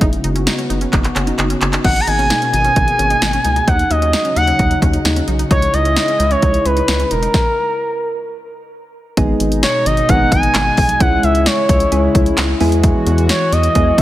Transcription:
Already playing: C#3
0.01 F#1 B3 D#4 F#4, kick, closed hi-hat
0.13 closed hi-hat
0.24 F#1 D#4, closed hi-hat
0.36 C#4, closed hi-hat
0.47 D#4, snare, closed hi-hat
0.59 C#4, closed hi-hat
0.70 F#1 D#4, closed hi-hat
0.81 C#4, closed hi-hat
0.93 F#1 D#4, kick, clap, closed hi-hat
1.04 clap, closed hi-hat
1.16 F#1 C#4, clap, closed hi-hat
1.27 D#4, closed hi-hat
1.39 F#1 D#4, clap, closed hi-hat
1.50 C#4, closed hi-hat
1.61 F#1 D#4, clap, closed hi-hat
1.73 D#4, clap, closed hi-hat
1.84 G#1 B2 A#3 D#4 G#4 F#5, kick, crash
1.96 closed hi-hat
2.00 A#5
2.07 G#1 D#4 G#5, closed hi-hat
2.19 C#4, closed hi-hat
2.30 D#4, snare, closed hi-hat
2.42 C#4, closed hi-hat
2.53 G#1 D#4 G#5, closed hi-hat
2.64 C#4, closed hi-hat
2.76 G#1 D#4, kick, closed hi-hat
2.88 closed hi-hat
2.99 G#1 C#4, closed hi-hat
3.10 D#4, closed hi-hat
3.22 G#1 D#4, snare, closed hi-hat
3.33 C#4, closed hi-hat
3.45 C#2 D#4, closed hi-hat
3.56 D#4, closed hi-hat
3.68 D#2 C#3 F#3 D#4 F#5, kick, closed hi-hat
3.79 closed hi-hat
3.90 D#2 D#4 D#5, closed hi-hat
4.02 C#4, closed hi-hat
4.13 D#4, snare, closed hi-hat
4.25 C#4, closed hi-hat
4.36 D#2 D#4 F#5, closed hi-hat
4.47 C#4, closed hi-hat
4.59 D#2 D#4, kick, closed hi-hat
4.71 closed hi-hat
4.82 D#2 C#4, kick, closed hi-hat
4.93 D#4, closed hi-hat
5.05 D#2 D#4, snare, closed hi-hat
5.16 C#4, closed hi-hat
5.28 B1 D#4, closed hi-hat
5.39 D#4, closed hi-hat
5.51 C#2 G#3 D#4 E4 C#5, kick, closed hi-hat
5.62 closed hi-hat
5.74 C#2 D#4 D#5, closed hi-hat
5.85 C#4, closed hi-hat
5.96 D#4, snare, closed hi-hat
6.08 C#4, closed hi-hat
6.19 C#2 D#4, closed hi-hat
6.31 C#4 C#5, closed hi-hat
6.42 C#2 D#4, kick, closed hi-hat
6.54 closed hi-hat
6.65 C#2 C#4 B4, closed hi-hat
6.77 D#4, closed hi-hat
6.88 C#2 D#4, snare, closed hi-hat
7.00 C#4, closed hi-hat
7.11 E1 D#4 A#4, closed hi-hat
7.23 D#4, closed hi-hat
7.34 kick, snare
9.17 G#1 B2 G#3 B3 D#4 G#4, kick, closed hi-hat
9.40 G#1, closed hi-hat
9.52 closed hi-hat
9.63 C#5, snare, closed hi-hat
9.86 G#1 D#5, closed hi-hat
9.97 closed hi-hat
10.09 G#1 G#3 B3 D#4 G#4 F#5, kick, closed hi-hat
10.32 G#1 G#5, kick, closed hi-hat
10.43 closed hi-hat
10.55 G#1, snare, clap, closed hi-hat
10.77 B1, kick, open hi-hat
10.89 closed hi-hat
11.00 C#2 C#3 G#3 C#4 E4 G#4 F#5, kick, closed hi-hat
11.23 C#2 E5, closed hi-hat
11.35 closed hi-hat
11.46 C#5, snare, closed hi-hat
11.69 C#2, kick, closed hi-hat
11.80 closed hi-hat
11.92 C#2 G#3 C#4 E4 G#4, closed hi-hat
12.15 C#2, kick, closed hi-hat
12.26 closed hi-hat
12.38 C#2, snare, clap, closed hi-hat
12.60 E2 E3 G#3 B3 E4 F#4 G#4, open hi-hat
12.72 closed hi-hat
12.84 kick, closed hi-hat
13.06 E2, closed hi-hat
13.18 closed hi-hat
13.29 C#5, snare, closed hi-hat
13.52 E2 D#5, closed hi-hat
13.63 closed hi-hat
13.75 E2 G#3 B3 E4 G#4, kick, closed hi-hat

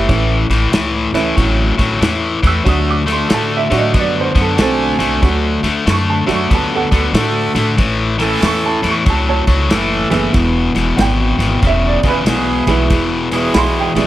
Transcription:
Already playing: G4 E5
0.08 A1 A2 E3 A3 C#4 E4, kick, snare, ride
0.50 A1 A2 E3, snare, ride
0.72 C#2 A2 E3, snare, ride
1.13 C#2 A2 E3 A3 C#4 E4, snare, ride
1.37 A1 A2 F#3, kick, snare, ride
1.78 A1 A2 F#3, kick, snare, ride
2.01 E2 A2 E3, snare, ride
2.43 E2 A2 E3, kick, snare, ride
2.47 E6
2.64 D2 D3 F#3 A3 D4 F#4, kick, snare, ride
2.69 D#6
2.91 D6
3.06 D3 A3 D4 F#4 A4, snare, ride
3.12 C6
3.29 A2 D3 A3, snare, ride
3.34 A5
3.57 E5
3.70 A2 D3 F#3 A3 D4 F#4, snare, ride
3.78 D#5
3.93 F#2 D3 B3, kick, snare, ride
3.99 D5
4.21 C5
4.35 F#2 D3 B3, kick, snare, ride
4.42 A4
4.57 B1 D3 A3 C4 D4 F#4 G#5, snare, ride
4.61 A4
4.99 B1 D3 A3, snare, ride
5.22 D2 D3 F#3 A3 D4 F#4, kick, snare, ride
5.63 D2 D3 A3, snare, ride
5.86 F#2 D3 A3, snare, ride
5.90 C#6
6.10 A5
6.26 F#2 D3 F#3 A3 D4 F#4, snare, ride
6.33 C#6
6.50 D2 D3 B3, kick, snare, ride
6.55 A5
6.75 A4 F#5
6.91 D2 D3 B3 D4 F#4 A4, kick, snare, ride
7.13 A2 D3 A3 D4 F#4 A4, snare, ride
7.55 A2 D3 A3, snare, ride
7.77 A1 A2 E3, kick, snare, ride
8.18 A2 E3 C#4 E4 A4, snare, ride
8.42 E2 A2 E3 C#6, snare, ride
8.66 A5
8.82 E2 A2 E3, snare, ride
8.89 C#6
9.06 C#2 A2 F#3, kick, snare, ride
9.10 A5
9.29 C#5 A5
9.47 C#2 A2 F#3, kick, snare, ride
9.69 F#1 A2 E3 C#4 E4 A4, snare, ride
10.10 F#1 A2 E3 B3 E4 G#4, snare, ride
10.33 E1 E2 B2, kick, snare, ride
10.74 E1 E2 B2, snare, ride
10.96 G#1 E2 B2 F#5, snare, ride
11.01 G5
11.38 G#1 E2 B2, snare, ride
11.62 E1 E2 C#3, kick, snare, ride
11.67 E5
11.88 D5
12.03 E1 E2 C#3 B3 E4 G#4, kick, snare, ride
12.09 B4
12.25 B1 E2 B2 B3 E4 G#4, snare, ride
12.67 B1 E2 B2 E3 G#3 B3 E4, kick, snare, ride
12.90 E1 E2 B2, kick, snare, ride
13.31 E2 B2 B3 E4 G#4, snare, ride
13.54 B1 E2 B2 B5 C6, snare, ride
13.80 G5
13.95 B1 E2 B2 E3 G#3 B3 E4, snare, ride
14.00 D5

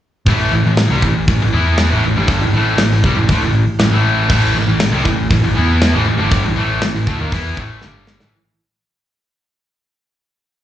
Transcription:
0.26 A1 A2 E3 A3, kick, open hi-hat
0.51 A1 A2 E3
0.65 A1 A2 E3
0.77 snare, open hi-hat
0.90 C2 C3 G3
1.02 A1 A2 E3, kick
1.28 A1 A2 E3, kick, open hi-hat
1.42 A1 A2 E3
1.53 E2 E3 B3 E4
1.77 snare, open hi-hat
1.91 A1 A2 E3
2.04 A1 A2 E3
2.16 G1 G2 D3 G3
2.27 kick, open hi-hat
2.41 A1 A2 E3
2.53 A1 A2 E3 A3
2.78 A1 A2 E3, snare, open hi-hat
2.92 A1 A2 E3
3.04 C2 C3 G3, kick
3.18 A1 A2 E3
3.28 D2 D3 A3, kick, open hi-hat
3.42 A1 A2
3.46 E3
3.79 A1 A2 E3, snare, open hi-hat
3.91 A1 A2 E3 A3
4.30 A1 A2 E3 A3, kick, crash
4.55 A1 A2 E3
4.68 A1 A2 E3
4.80 snare, open hi-hat
4.92 C2 C3 G3
5.05 A1 A2 E3, kick
5.31 A1 A2 E3, kick, open hi-hat
5.43 A1 A2 E3
5.57 E2 E3 B3 E4
5.81 snare, open hi-hat
5.94 A1 A2 E3
6.07 A1 A2 E3
6.17 G1 G2 D3 G3
6.31 kick, open hi-hat
6.44 A1 A2 E3
6.56 A1 A2 E3 A3
6.81 A1 A2 E3, snare, open hi-hat
6.96 A1 A2 E3
7.06 D2 D3 A3, kick
7.20 D#2 D#3 A#3
7.32 E2 E3 B3 E4, kick, open hi-hat
7.57 A1 A2 E3 A3, kick
7.81 G1 G2 D3 G3, snare
8.07 snare
8.20 A1 A2 E3, snare

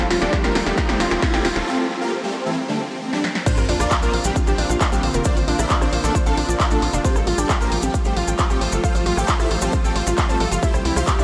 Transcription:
Already playing: F3 G3 A3, riser
0.10 F1 F4, snare, open hi-hat
0.22 F1 D4 G4 A4 D5 G5, snare, closed hi-hat
0.33 F4 G4, kick, snare, closed hi-hat
0.44 F1 A#3 F4 G4 A#4 C5, snare, closed hi-hat
0.55 F1 F4 G5, snare, open hi-hat
0.66 F1 G3 A3 C4 G4, snare, closed hi-hat
0.78 F4, kick, snare, closed hi-hat
0.89 F1 G3 A3 C4 G4 C5, snare, closed hi-hat
1.00 F1 F4, snare, open hi-hat
1.11 F1 F4 G5, snare, closed hi-hat
1.22 F4, kick, snare, closed hi-hat
1.33 F1 G3 A3 C4 G4 G5, snare, closed hi-hat
1.45 F1 F4 C5, snare, open hi-hat
1.56 F1 F4 A4, snare, closed hi-hat
1.67 A3 C4 F4 A4
1.78 C4
1.90 C4
2.01 A#3 F4 G4 A#4
2.12 C4
2.23 G3 A3 C4 G4
2.34 C4
2.46 E3 A3 C4 E4
2.57 C4
2.68 D3 G3 A3 D4
2.79 C4
2.90 C4
3.02 C4
3.13 D3 G3 A3 D4, snare
3.24 C4, snare
3.35 C4, snare
3.46 D3 A#3 C4 D4 F4 C5, kick, closed hi-hat, crash, sub drop, cabasa
3.57 A#1 F4 A#4, cross-stick, closed hi-hat, cabasa
3.69 A#1 D4 F4, open hi-hat
3.80 A#1 D4 F4 A#4 D5 F5, cross-stick, closed hi-hat, cabasa
3.91 F4, kick, clap, closed hi-hat, cabasa
4.02 A#1 A#3 D4 F4 A#4 C5, closed hi-hat, cabasa
4.13 A#1 F4 F5, open hi-hat
4.24 A#1 G3 C4 D4 G4, closed hi-hat, cabasa
4.36 F4, kick, closed hi-hat, cabasa
4.47 A#1 G3 C4 D4 G4 C5, closed hi-hat, cabasa
4.58 A#1 D4 F4, open hi-hat
4.70 A#1 F4 F5, closed hi-hat, cabasa
4.81 D4 F4, kick, clap, closed hi-hat, cabasa
4.92 A#1 G3 C4 D4 G4 F5, closed hi-hat, cabasa
5.03 A#1 F4 C5, open hi-hat
5.14 F1 F4 A#4, closed hi-hat, cabasa
5.25 D4 F4 A#4 C5 D5, kick, closed hi-hat, cabasa
5.37 A#1 F4 C5, open hi-hat, cabasa
5.48 A#1 D4 F4, open hi-hat
5.59 A#1 E4 A#4 C5 D5 E5, cross-stick, closed hi-hat, cabasa
5.70 F4 D5, kick, clap, closed hi-hat, cabasa
5.81 A#1 C4 D4 F4 C5, cross-stick, closed hi-hat, cabasa
5.93 A#1 F4 C5, open hi-hat
6.04 A#1 A3 D4 F4 A4, closed hi-hat, cabasa
6.15 F4 C5, kick, closed hi-hat, cabasa
6.26 A#1 A3 D4 F4 A4 F5, closed hi-hat, cabasa
6.37 A#1 D4 F4, open hi-hat
6.48 A#1 F4 D5, closed hi-hat, cabasa
6.60 F4 D5, kick, clap, closed hi-hat, cabasa
6.71 A#1 A3 D4 F4 A4, closed hi-hat, cabasa
6.82 A#1 F4, open hi-hat
6.93 F1 D4 F4, closed hi-hat, cabasa
7.04 F3 G3 A3 C4 F4 G4 A4 C5, kick, closed hi-hat, cabasa
7.16 A1 F4 A4, cross-stick, closed hi-hat, cabasa
7.27 A1 F4, open hi-hat
7.38 A1 D4 G4 A4 D5 G5, cross-stick, closed hi-hat, cabasa
7.49 F4 G4, kick, clap, closed hi-hat, cabasa
7.60 A1 A#3 F4 G4 A#4 C5, closed hi-hat, cabasa
7.72 A1 F4 G5, open hi-hat
7.82 A1 G3 A3 C4 G4, closed hi-hat, cabasa
7.94 F4, kick, closed hi-hat, cabasa
8.05 A1 G3 A3 C4 G4 C5, closed hi-hat, cabasa
8.16 A1 F4, open hi-hat
8.28 A1 F4 G5, closed hi-hat, cabasa
8.38 F4, kick, clap, closed hi-hat, cabasa
8.50 A1 G3 A3 C4 G4 G5, closed hi-hat, cabasa
8.61 A1 F4 C5, open hi-hat
8.72 G1 F4 A4, closed hi-hat, cabasa
8.84 F4 A4 C5 F5, kick, closed hi-hat, cabasa
8.95 A1 F4 C5, open hi-hat, cabasa
9.06 A1 F4, open hi-hat
9.17 A1 G4 A4 C5 F5 G5, cross-stick, closed hi-hat, cabasa
9.28 F4 F5, kick, clap, closed hi-hat, cabasa
9.40 A1 E4 F4 A4 C5 E5, cross-stick, closed hi-hat, cabasa
9.51 A1 F4 C5, open hi-hat
9.62 A1 C4 F4 G4 A4 C5, closed hi-hat, cabasa
9.73 F4 C5, kick, closed hi-hat, cabasa
9.84 A1 A3 C4 F4 A4 G5, closed hi-hat, cabasa
9.96 A1 F4 C5, open hi-hat
10.07 A1 F4, closed hi-hat, cabasa
10.17 F4 F5, kick, clap, closed hi-hat, cabasa
10.29 A1 A3 C4 F4 A4 C5, closed hi-hat, cabasa
10.40 A1 F4 A4, open hi-hat
10.51 G1 F4, closed hi-hat, cabasa
10.63 E3 C4 E4 G4 C5 E5, kick, closed hi-hat, cabasa
10.74 C2 G4 C5, cross-stick, closed hi-hat, cabasa
10.85 C2 E4 G4, open hi-hat
10.96 C2 F4 G4 C5 F5 C6, cross-stick, closed hi-hat, cabasa
11.07 G4, kick, clap, closed hi-hat, cabasa
11.19 C2 D4 E4 G4 D5 E5, closed hi-hat, cabasa

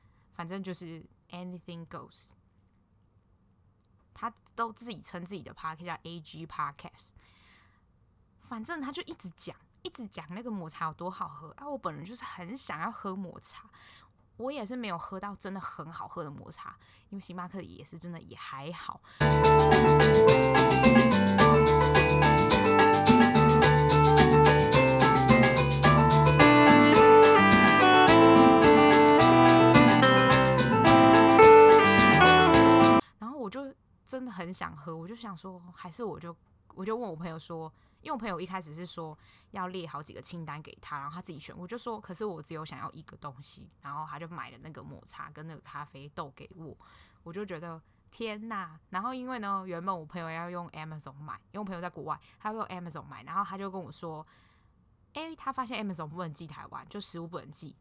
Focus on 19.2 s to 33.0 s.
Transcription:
Already playing: D2 D3 B4
19.20 A3 D4 E4
19.30 maracas
19.44 D2 E4 A4, closed hi-hat, maracas
19.59 G4, closed hi-hat, maracas
19.71 E4 F#4, kick, cross-stick, closed hi-hat, high conga, low agogo, maracas
19.84 D2 A4, maracas
19.99 A3 D4 B4, cross-stick, closed hi-hat, muted conga, low agogo, maracas
20.14 A1, closed hi-hat, maracas
20.27 C2 C3 C5, kick, closed hi-hat, muted conga, maracas
20.32 G4
20.43 maracas
20.55 E4 A4, cross-stick, closed hi-hat, muted conga, low conga, low agogo, maracas
20.69 C2 G4, closed hi-hat, maracas
20.83 F#4 C5, kick, closed hi-hat, high conga, maracas
20.95 cross-stick, low agogo
21.11 G2 G3 D4 B4, closed hi-hat, maracas
21.27 closed hi-hat
21.38 D2 D3 E4 D5, kick, cross-stick, closed hi-hat, muted conga, high conga, low agogo, maracas
21.53 A4, maracas
21.66 D2 E4, closed hi-hat, maracas
21.80 B4, closed hi-hat, maracas
21.94 E4 B4, kick, cross-stick, closed hi-hat, low conga, low agogo, maracas
22.09 D2, maracas
22.22 A3 D4 A4, closed hi-hat, muted conga, low agogo, maracas
22.37 A1, closed hi-hat, maracas
22.50 G1 G2 G4 B4, kick, closed hi-hat, muted conga, maracas
22.65 A4, maracas
22.79 D4 A4, cross-stick, closed hi-hat, muted conga, low agogo
22.92 G1 G4, closed hi-hat, maracas
23.06 G4 A4, kick, closed hi-hat, high conga, maracas
23.20 G4, cross-stick, low agogo
23.35 D2 D3 B3 A4, closed hi-hat, high conga, maracas
23.49 closed hi-hat
23.62 D2 D3 A4 B4, kick, cross-stick, closed hi-hat, low agogo, maracas
23.76 maracas
23.89 D2 A4, closed hi-hat, maracas
24.03 G4, closed hi-hat, maracas
24.17 F#4 A4, kick, cross-stick, closed hi-hat, high conga, low agogo, maracas
24.31 D2 A4, maracas
24.44 D4 F#4 B4, cross-stick, closed hi-hat, muted conga, low agogo, maracas
24.59 A1, closed hi-hat, maracas
24.72 C2 C3 G4 C5, kick, closed hi-hat, muted conga, maracas
24.87 maracas
24.99 G4 A4, cross-stick, closed hi-hat, muted conga, low conga, low agogo, maracas
25.15 C2 G4, closed hi-hat, maracas
25.29 B2 C5, kick, closed hi-hat, high conga, maracas
25.42 cross-stick, low agogo, maracas
25.56 C#2 B4, closed hi-hat, maracas
25.70 closed hi-hat, maracas
25.83 D2 D3 E4 D5, kick, cross-stick, closed hi-hat, muted conga, high conga, low agogo, maracas
25.97 A4, maracas
26.10 D2 E4, closed hi-hat, maracas
26.26 B4, kick, closed hi-hat, maracas
26.39 B1 A3 D4 E4 B4, kick, cross-stick, closed hi-hat, low conga, low agogo, maracas
26.54 maracas
26.67 A1 A3 D4 A4, closed hi-hat, muted conga, high conga, low agogo, maracas
26.81 closed hi-hat, maracas
26.94 G1 G2 D3 B3 D4 A4 B4, kick, maracas
26.98 D4 G4, muted conga
27.23 D4 A4, cross-stick, closed hi-hat, muted conga, low agogo, maracas
27.35 G2 G4
27.40 E4
27.51 D3 B3, kick, high conga, maracas
27.64 G#1 G4, cross-stick, low agogo, maracas
27.79 D4 F#4 B4, closed hi-hat, maracas
27.94 A4, maracas
28.06 A1 A2 A3 C4 E4, kick, cross-stick, muted conga, low agogo, maracas
28.21 A4, maracas
28.35 C4 G4, closed hi-hat, high conga
28.50 F#1
28.62 F#1 E3 A3 D4 A4, kick, cross-stick, muted conga, high conga, low agogo, maracas
28.77 G4, maracas
28.91 A4, cross-stick, closed hi-hat, low agogo, maracas
29.06 maracas
29.18 B1 B2 G3 B3 E4 G4, kick, muted conga, maracas
29.31 G4
29.45 G3, cross-stick, closed hi-hat, muted conga, low agogo, maracas
29.60 B2 A4
29.74 E3 G3 B3 D4 B4, kick, high conga, low conga, maracas
29.88 B1 G4, cross-stick, low agogo, maracas
30.02 G3 C4, closed hi-hat, maracas
30.16 B4, maracas
30.30 C2 C3 G3 C5, kick, cross-stick, muted conga, low agogo, maracas
30.45 maracas
30.58 C4 B4, closed hi-hat, high conga, maracas
30.72 A1 A4
30.84 A1 B2 C4 E4 G4, kick, cross-stick, muted conga, high conga, low agogo, maracas
31.01 maracas
31.13 A2 A4, closed hi-hat, low agogo, maracas
31.28 G4, maracas
31.38 G2 D4 A4 B4
31.42 G1 D3 B3 D4 G4, kick, muted conga, maracas
31.69 B3 A4, cross-stick, closed hi-hat, muted conga, low agogo, maracas
31.79 E4 G4
31.84 G2 D4 G4
31.98 F#2, kick, high conga, maracas
32.11 E2 G4, cross-stick, low agogo, maracas
32.20 D4 F#4
32.25 G2 B4, closed hi-hat, maracas
32.38 A4, maracas
32.47 E4
32.51 A1 A2 E3 C4, muted steel-string acoustic guitar stroke, kick, cross-stick, muted conga, low agogo, maracas
32.56 C4
32.65 A4, maracas
32.80 C4 G4, closed hi-hat, high conga, maracas
32.96 F#1

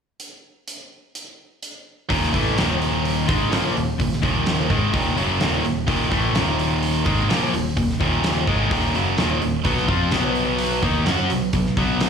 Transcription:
0.20 closed hi-hat
0.68 closed hi-hat
1.15 closed hi-hat
1.63 closed hi-hat
2.09 D#1 D#2 A#2 D#3, kick, open hi-hat
2.23 snare
2.33 A1 A2 E3 A3, kick, open hi-hat
2.56 D#1 D#2 A#2 D#3, snare, open hi-hat
2.82 open hi-hat
3.05 open hi-hat
3.27 G#1 G#2 D#3 G#3, kick, open hi-hat
3.51 A#1 A#2 F3 A#3, snare, open hi-hat
3.75 D#1 D#2 A#2, open hi-hat
3.98 D#1 D#2 A#2, kick, open hi-hat
4.12 snare
4.22 D#1 D#2 A#2 D#3, kick, open hi-hat
4.46 snare, open hi-hat
4.69 G#1 G#2 D#3 G#3, kick, open hi-hat
4.93 D#1 D#2 A#2 D#3, kick, open hi-hat
5.17 F#1 F#2 C#3 F#3, open hi-hat
5.40 D#1 D#2 A#2 D#3, snare, open hi-hat
5.63 D#1 D#2 A#2, open hi-hat
5.87 D#1 D#2 A#2 D#3, kick, open hi-hat
6.11 A1 A2 E3 A3, kick, open hi-hat
6.34 D#1 D#2 A#2 D#3, snare, open hi-hat
6.59 open hi-hat
6.83 open hi-hat
7.06 G#1 G#2 D#3 G#3, kick, open hi-hat
7.28 A#1 A#2 F3 A#3, snare, open hi-hat
7.53 D#1 D#2 A#2, open hi-hat
7.77 D#1 D#2 A#2, kick, open hi-hat
7.90 snare
8.00 D#1 D#2 A#2 D#3, kick, open hi-hat
8.24 snare, open hi-hat
8.47 G#1 G#2 D#3 G#3, kick, open hi-hat
8.71 D#1 D#2 A#2 D#3, kick, open hi-hat
8.95 F#1 F#2 C#3 F#3, open hi-hat
9.18 D#1 D#2 A#2 D#3, snare, open hi-hat
9.42 D#1 D#2 A#2, open hi-hat
9.65 B1 B2 F#3 B3, kick, open hi-hat
9.77 snare
9.88 F2 F3 C4 F4, kick, open hi-hat
10.12 B1 B2 F#3 B3, snare, open hi-hat
10.35 open hi-hat
10.59 open hi-hat
10.82 D#2 D#3 A#3 D#4, kick, open hi-hat
11.06 F#2 F#3 C#4 F#4, snare, open hi-hat
11.30 B1 B2 F#3, open hi-hat
11.53 B1 B2 F#3, kick, open hi-hat
11.66 snare
11.77 B1 B2 F#3 B3, kick, open hi-hat
12.00 snare, open hi-hat

